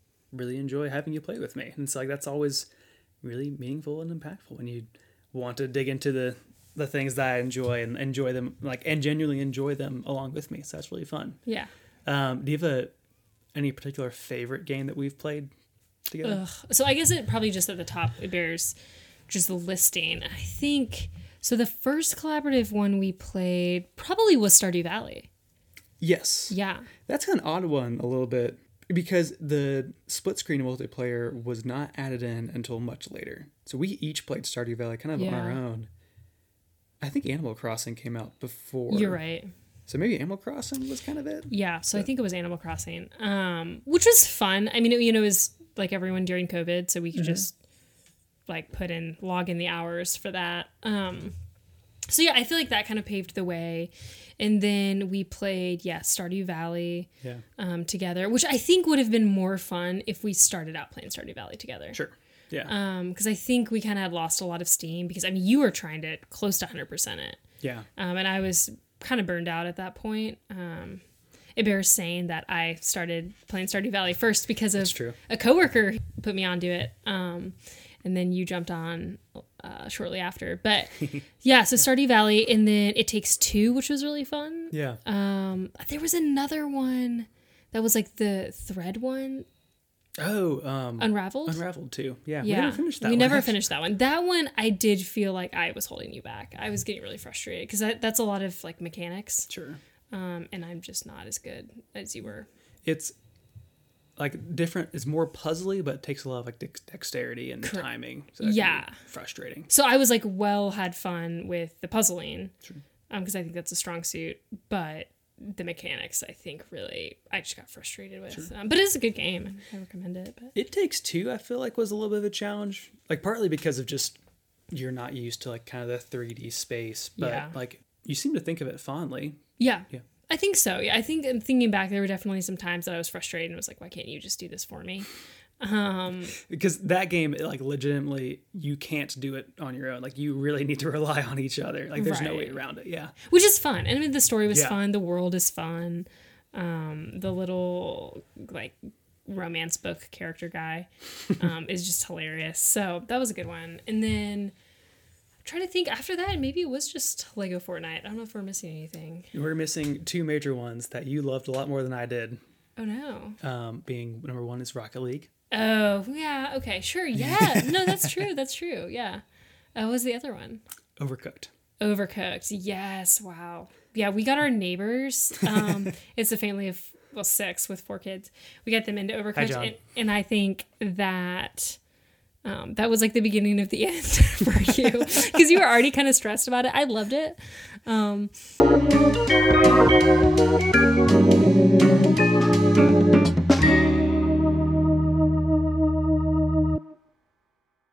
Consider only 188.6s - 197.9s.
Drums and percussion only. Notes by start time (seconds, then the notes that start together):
188.91 hi-hat pedal, ride
189.14 ride
189.27 snare, ride
189.51 kick
189.64 hi-hat pedal, ride
189.87 kick
190.01 ride
190.23 kick
190.37 hi-hat pedal, ride
190.61 ride
190.73 ride
191.08 hi-hat pedal, ride
191.31 ride
191.80 hi-hat pedal, ride
192.04 ride
192.17 ride
192.40 snare
192.53 hi-hat pedal, ride
192.75 ride
192.89 high tom
193.01 high tom
193.13 high tom
193.25 hi-hat pedal, mid tom
193.37 mid tom
193.50 snare
193.61 kick, crash